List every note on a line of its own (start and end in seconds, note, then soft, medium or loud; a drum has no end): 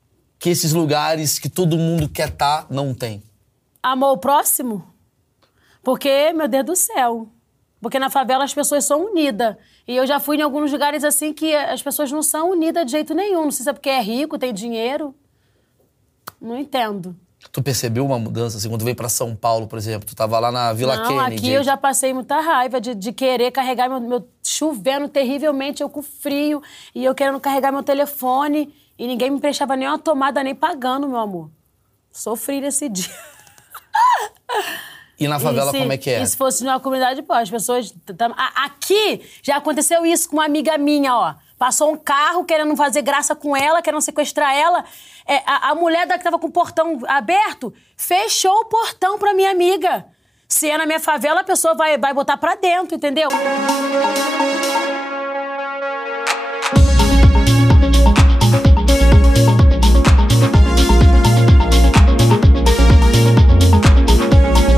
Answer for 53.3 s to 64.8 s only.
53.30 54.83 G#3 medium
53.30 54.83 A#3 medium
53.30 53.43 C#4 loud
53.30 54.83 C#4 medium
53.30 53.38 C#4 medium
53.30 54.83 F4 medium
53.30 53.43 C#5 loud
53.30 54.83 C6 medium
53.30 riser medium
53.30 low woodblock medium
53.45 53.50 C#4 medium
53.45 53.90 C#4 loud
53.45 53.90 C#5 loud
53.57 53.64 G#3 medium
53.69 53.76 C#4 medium
53.69 open hi-hat medium
53.69 low woodblock medium
53.81 53.86 C#4 medium
53.92 53.97 C#4 medium
53.92 54.38 C#4 loud
53.92 54.38 C#5 loud
54.04 54.12 G#3 medium
54.04 low woodblock medium
54.16 54.24 C#4 medium
54.16 open hi-hat medium
54.28 54.33 C#4 medium
54.39 54.45 C#4 medium
54.39 54.85 C#4 loud
54.39 54.85 C#5 loud
54.39 low woodblock medium
54.52 54.59 G#3 medium
54.63 54.71 C#4 medium
54.63 open hi-hat medium
54.75 54.80 C#4 medium
54.75 low woodblock medium
54.87 55.09 C#4 loud
55.10 55.32 C#4 loud
55.34 55.56 C#4 loud
55.58 55.79 C#4 loud
55.81 56.03 C#4 loud
55.81 swell medium
56.05 56.27 C#4 loud
56.28 56.50 C#4 loud
56.28 clap loud
56.52 56.74 C#4 loud
56.64 clap medium
56.76 57.04 A#1 loud
56.76 64.78 G#3 medium
56.76 64.78 A#3 medium
56.76 56.84 C#4 medium
56.76 58.08 C#4 loud
56.76 64.78 F4 medium
56.76 64.30 A#4 medium
56.76 58.08 C#5 loud
56.76 56.84 C#5 medium
56.76 kick loud
56.76 crash loud
56.76 impact medium
56.76 shekere soft
56.88 56.93 C#4 medium
56.88 56.93 C#5 medium
56.99 57.07 G#3 medium
56.99 57.07 G#4 soft
56.99 open hi-hat loud
56.99 low woodblock medium
56.99 shekere medium
57.11 57.40 A#1 medium
57.11 57.19 C#4 medium
57.11 57.19 C#5 medium
57.11 shekere soft
57.23 57.28 C#4 medium
57.23 57.28 C#5 medium
57.23 kick loud
57.23 shekere medium
57.35 57.43 G#3 medium
57.35 57.43 G#4 medium
57.35 low woodblock medium
57.47 57.75 A#2 medium
57.47 57.54 C#4 medium
57.47 57.54 C#5 medium
57.47 open hi-hat loud
57.47 shekere medium
57.59 57.64 C#4 medium
57.59 57.64 C#5 medium
57.59 shekere soft
57.70 57.78 G#3 medium
57.70 57.78 G#4 medium
57.70 kick loud
57.70 low woodblock medium
57.70 shekere soft
57.82 58.10 A#1 loud
57.82 57.90 C#4 medium
57.82 57.90 C#5 medium
57.82 shekere soft
57.93 57.99 C#4 medium
57.93 57.99 C#5 medium
57.93 open hi-hat loud
57.93 shekere medium
58.06 58.13 G#3 medium
58.06 58.13 G#4 medium
58.06 low woodblock medium
58.06 shekere soft
58.17 58.25 A#1 medium
58.17 58.25 C#4 medium
58.17 58.25 C#5 medium
58.17 kick loud
58.17 clap loud
58.17 shekere medium
58.29 58.34 C#4 medium
58.29 58.35 C#5 medium
58.29 shekere soft
58.41 58.56 A#2 medium
58.41 58.49 G#3 medium
58.41 58.49 G#4 medium
58.41 open hi-hat loud
58.41 low woodblock medium
58.41 shekere medium
58.53 58.61 C#4 medium
58.53 58.61 C#5 medium
58.53 shekere soft
58.65 58.93 A#1 loud
58.65 58.70 C#4 medium
58.65 58.70 C#5 medium
58.65 kick loud
58.65 shekere medium
58.77 58.84 G#3 medium
58.77 58.84 G#4 medium
58.77 low woodblock medium
58.88 59.50 C#4 loud
58.88 58.96 C#4 medium
58.88 59.50 C#5 loud
58.88 58.96 C#5 medium
58.88 open hi-hat loud
58.88 shekere loud
58.99 59.29 A#1 medium
58.99 59.05 C#4 medium
58.99 59.05 C#5 medium
58.99 shekere soft
59.12 59.20 G#3 medium
59.12 59.20 G#4 medium
59.12 kick loud
59.12 low woodblock medium
59.12 shekere medium
59.24 59.31 C#4 medium
59.24 59.31 C#5 medium
59.24 open hi-hat medium
59.35 59.64 A#2 medium
59.35 59.41 C#4 medium
59.35 59.41 C#5 medium
59.35 open hi-hat loud
59.35 shekere loud
59.47 59.55 G#3 medium
59.47 59.55 G#4 soft
59.47 low woodblock medium
59.47 shekere soft
59.59 59.67 C#4 medium
59.59 59.67 C#5 medium
59.59 kick loud
59.59 shekere medium
59.71 59.99 A#1 loud
59.71 59.76 C#4 medium
59.71 59.76 C#5 medium
59.71 shekere soft
59.83 59.91 G#3 medium
59.83 59.91 G#4 soft
59.83 open hi-hat loud
59.83 low woodblock soft
59.83 shekere medium
59.94 60.02 C#4 medium
59.94 60.02 C#5 medium
59.94 shekere soft
60.06 60.14 A#1 medium
60.06 60.12 C#4 medium
60.06 60.12 C#5 medium
60.06 kick loud
60.06 clap loud
60.06 shekere soft
60.18 60.26 G#3 medium
60.18 60.26 G#4 medium
60.18 low woodblock soft
60.18 shekere soft
60.30 60.45 A#2 medium
60.30 60.38 C#4 medium
60.30 60.38 C#5 medium
60.30 open hi-hat loud
60.30 shekere medium
60.42 60.47 C#4 medium
60.42 60.47 C#5 medium
60.42 shekere soft
60.54 60.82 A#1 loud
60.54 60.61 G#3 medium
60.54 61.86 F4 loud
60.54 60.61 G#4 medium
60.54 61.86 F5 loud
60.54 kick loud
60.54 low woodblock medium
60.54 shekere soft
60.66 60.73 C#4 medium
60.66 60.73 C#5 medium
60.77 60.82 C#4 medium
60.77 60.82 C#5 medium
60.77 open hi-hat loud
60.77 shekere loud
60.89 61.18 A#1 loud
60.89 60.97 G#3 medium
60.89 60.97 G#4 medium
60.89 low woodblock medium
60.89 shekere soft
61.01 61.09 C#4 medium
61.01 61.09 C#5 medium
61.01 kick loud
61.01 shekere medium
61.13 61.18 C#4 medium
61.13 61.18 C#5 medium
61.24 61.53 A#2 loud
61.24 61.32 G#3 medium
61.24 61.32 G#4 medium
61.24 open hi-hat loud
61.24 low woodblock medium
61.24 shekere medium
61.37 61.44 C#4 medium
61.37 61.44 C#5 medium
61.37 shekere soft
61.48 61.53 C#4 medium
61.48 61.53 C#5 medium
61.48 kick loud
61.48 shekere medium
61.60 61.88 A#1 loud
61.60 61.68 G#3 medium
61.60 61.68 G#4 medium
61.60 low woodblock medium
61.60 shekere soft
61.72 61.80 C#4 medium
61.72 61.80 C#5 medium
61.72 open hi-hat loud
61.72 shekere medium
61.84 61.89 C#4 medium
61.84 61.89 C#5 medium
61.84 shekere soft
61.95 62.03 A#1 medium
61.95 62.03 G#3 medium
61.95 62.03 G#4 medium
61.95 kick loud
61.95 clap loud
61.95 low woodblock soft
61.95 shekere medium
62.07 62.15 C#4 medium
62.07 62.15 C#5 medium
62.07 shekere soft
62.19 62.34 A#2 loud
62.19 62.24 C#4 medium
62.19 62.24 C#5 medium
62.19 open hi-hat loud
62.19 shekere medium
62.31 62.39 G#3 medium
62.31 62.39 G#4 medium
62.31 low woodblock medium
62.31 shekere soft
62.43 62.71 A#1 loud
62.43 62.50 C#4 medium
62.43 62.50 C#5 medium
62.43 kick loud
62.43 shekere medium
62.55 62.60 C#4 medium
62.55 62.60 C#5 medium
62.55 shekere soft
62.66 62.74 G#3 medium
62.66 63.28 A#3 medium
62.66 62.74 G#4 medium
62.66 63.28 A#4 loud
62.66 open hi-hat loud
62.66 low woodblock medium
62.66 shekere loud
62.78 63.07 A#1 medium
62.78 62.86 C#4 medium
62.78 62.86 C#5 medium
62.78 shekere soft
62.90 62.95 C#4 medium
62.90 62.95 C#5 medium
62.90 kick loud
62.90 shekere medium
63.02 63.09 G#3 medium
63.02 63.09 G#4 medium
63.02 open hi-hat medium
63.02 low woodblock soft
63.13 63.42 A#2 medium
63.13 63.21 C#4 medium
63.13 63.21 C#5 medium
63.13 open hi-hat loud
63.13 shekere medium
63.26 63.31 C#4 medium
63.26 63.31 C#5 medium
63.26 shekere soft
63.37 63.45 G#3 medium
63.37 63.45 G#4 medium
63.37 kick loud
63.37 low woodblock medium
63.37 shekere medium
63.49 63.77 F2 loud
63.49 63.57 C#4 medium
63.49 63.57 C#5 medium
63.49 shekere soft
63.61 63.66 C#4 medium
63.61 63.66 C#5 medium
63.61 open hi-hat loud
63.61 shekere medium
63.73 63.80 G#3 medium
63.73 63.80 G#4 medium
63.73 low woodblock medium
63.73 shekere soft
63.84 63.92 G#1 medium
63.84 63.92 C#4 medium
63.84 63.92 C#5 medium
63.84 kick loud
63.84 clap loud
63.84 shekere soft
63.96 64.01 C#4 medium
63.96 64.01 C#5 soft
63.96 shekere soft
64.08 64.16 A#1 loud
64.08 64.16 G#3 medium
64.08 64.16 G#4 medium
64.08 open hi-hat loud
64.08 low woodblock medium
64.08 shekere medium
64.20 64.28 C#4 medium
64.20 64.28 C#5 medium
64.20 shekere soft
64.32 64.60 A#1 loud
64.32 64.78 C#4 loud
64.32 64.37 C#4 medium
64.32 64.78 C#5 loud
64.32 64.37 C#5 medium
64.32 64.78 D#5 medium
64.32 kick loud
64.32 ride medium
64.32 shekere medium
64.44 64.51 G#3 medium
64.44 64.51 G#4 medium
64.55 64.63 C#4 medium
64.55 64.63 C#5 medium
64.55 open hi-hat loud
64.55 ride medium
64.55 low woodblock medium
64.55 shekere loud
64.67 64.78 A#1 loud
64.67 64.72 C#4 medium
64.67 64.72 C#5 medium
64.67 shekere soft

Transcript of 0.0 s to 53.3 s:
que esses lugares que todo mundo quer estar não tem? Amor o próximo? Porque, meu Deus do céu. Porque na favela as pessoas são unidas. E eu já fui em alguns lugares assim que as pessoas não são unidas de jeito nenhum. Não sei se é porque é rico, tem dinheiro. Não entendo. Tu percebeu uma mudança assim quando veio pra São Paulo, por exemplo? Tu tava lá na Vila não, Kennedy. aqui eu já passei muita raiva de, de querer carregar meu, meu. chovendo terrivelmente, eu com frio. E eu querendo carregar meu telefone. E ninguém me prestava nem uma tomada, nem pagando, meu amor. Sofri nesse dia. E na favela, se- como é que é? E se fosse numa comunidade, pô, as pessoas. tam- a- Aqui já aconteceu isso com uma amiga minha, ó. Passou um carro querendo fazer graça com ela, querendo sequestrar ela. É, a, a mulher da que tava com o portão aberto fechou o portão pra minha amiga. Se é na minha favela, a pessoa vai, vai botar pra dentro, entendeu?